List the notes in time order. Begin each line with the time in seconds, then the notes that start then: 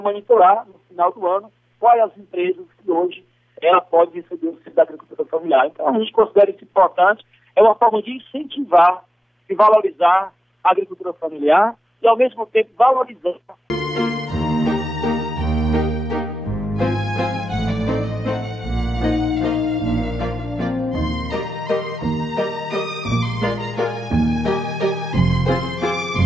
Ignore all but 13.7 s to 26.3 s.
Already playing: D3 A#3 F4 C6
13.78 D4
13.95 A#3 F4 A#4
14.15 D4
14.31 D#2 D#3 A#5
14.49 G4
14.66 A#3 D#4 G4 A#4
14.86 D#4
15.02 A#3 D#4 G4 A#4
15.21 D#4
15.38 D#2 D#3 G5
15.56 G4
15.73 A#3 D#4 G4 A#4
15.93 D#4
16.09 A#3 D#4 G4 A#4
16.29 D#4
16.45 G#1 G#2
16.63 F4
16.79 F3 C4 F4 C5 G#5
16.99 G#3
17.17 F3 C4 F4 C5
17.35 G#3
17.51 A1 A2 F#5
17.69 D#4 D5
17.86 A3 C4 D#4 C5
18.07 F#3 D#5
18.25 A3 C4 D#4 C5 F#5
18.45 F#3
18.64 A#1 A#2 F#5
18.83 D#4
19.02 F3 A#3 D#4 D#5
19.24 A#3
19.42 F3 A#3 D#4 D#5 F5
19.63 A#3
19.80 A#1 A#2 D4
19.99 A#3 D4
20.20 F3 A#3 F4 D5
20.39 A#3 D4
20.59 F3 A#3 C4 F4 D5
20.79 A#3
20.96 D#2 D#3 C6
21.13 D#4
21.31 G3 G4 A#4 D#5 A#5
21.51 D#5
21.68 G3 G4 A#4 D#5 A#5 C6
21.85 G4
22.02 D#2 D#3 A#5
22.20 D#4
22.36 G3 G4 A#4 D#5
22.55 D#5
22.72 G3 G4 A#4 D#5 A#5 D#6
22.90 G4
23.07 A#1 A#2 D6
23.24 G#3 C6
23.41 G#3 F4 A#4 D5
23.60 G#4 A#5
23.78 G#3 F4 A#4 D5 G#5
23.94 A#4
24.11 D#2 D#3
24.27 D#4
24.45 G3 G4 A#4 D#5
24.62 D#5
24.80 G3 G4 A#4 D#5 A#5
24.97 G4
25.13 F1 F2 F3 C6
25.30 C4
25.46 C4 F4 G#4 C5 C6
25.65 C5
25.82 C4 F4 G#4 C5 G#5 D6
26.01 G#4
26.16 F1 F2 F3 C6